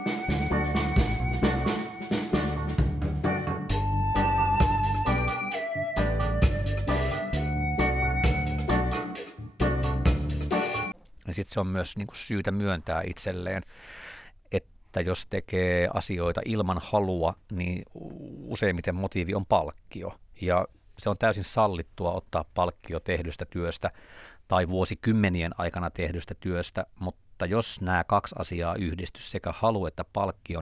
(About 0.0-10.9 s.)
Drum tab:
HH |----------------|x-x-xxxxx-xxxxox|x-x-xxxxx-xxxxox|
SD |oo-oo-oo-oo-----|----r-------r---|----r--r----r---|
FT |------------oooo|----------------|----------------|
BD |----o-------o---|----o-------o---|----o-------o---|